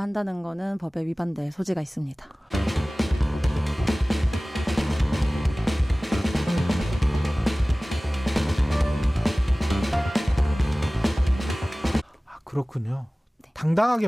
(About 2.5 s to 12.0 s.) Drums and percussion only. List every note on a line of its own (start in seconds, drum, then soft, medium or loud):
2.54 ride medium
2.67 snare medium
2.76 ride medium
2.99 snare loud
2.99 ride medium
3.11 kick medium
3.21 kick medium
3.21 ride medium
3.44 kick loud
3.44 ride medium
3.56 ride soft
3.66 ride medium
3.87 snare loud
3.87 ride medium
4.01 kick medium
4.10 snare loud
4.10 ride medium
4.23 kick medium
4.33 ride medium
4.55 ride medium
4.67 snare medium
4.78 snare loud
4.78 ride medium
4.89 snare soft
4.99 kick loud
4.99 ride medium
5.12 snare soft
5.22 kick loud
5.22 ride medium
5.45 kick medium
5.45 ride medium
5.57 ride soft
5.67 snare loud
5.67 ride medium
5.80 kick medium
5.90 kick medium
5.90 ride medium
6.02 snare soft
6.12 snare loud
6.12 ride medium
6.24 snare medium
6.24 ride medium
6.35 snare medium
6.35 ride medium
6.47 snare soft
6.58 ride medium
6.69 snare medium
6.69 ride medium
6.80 snare soft
6.93 ride medium
7.02 kick loud
7.02 ride medium
7.15 ride soft
7.25 ride medium
7.46 snare loud
7.46 ride medium
7.60 kick medium
7.69 kick medium
7.69 ride medium
7.81 snare soft
7.91 ride medium
8.14 ride medium
8.26 snare soft
8.36 snare loud
8.36 ride medium
8.48 snare medium
8.58 kick loud
8.58 ride medium
8.70 snare soft
8.81 kick loud
8.81 ride medium
9.03 kick medium
9.03 ride medium
9.16 ride soft
9.26 snare loud
9.26 ride medium
9.38 kick loud
9.48 kick medium
9.48 ride medium
9.60 snare soft
9.70 ride medium
9.82 snare medium
9.93 ride medium
10.15 snare loud
10.15 ride medium
10.28 kick medium
10.38 kick medium
10.38 ride medium
10.60 kick loud
10.60 ride medium
10.72 ride soft
10.82 ride medium
11.04 snare loud
11.04 ride medium
11.18 kick medium
11.26 kick medium
11.26 ride medium
11.39 snare soft
11.50 ride medium
11.72 ride medium
11.85 snare medium
11.95 snare loud
11.95 ride medium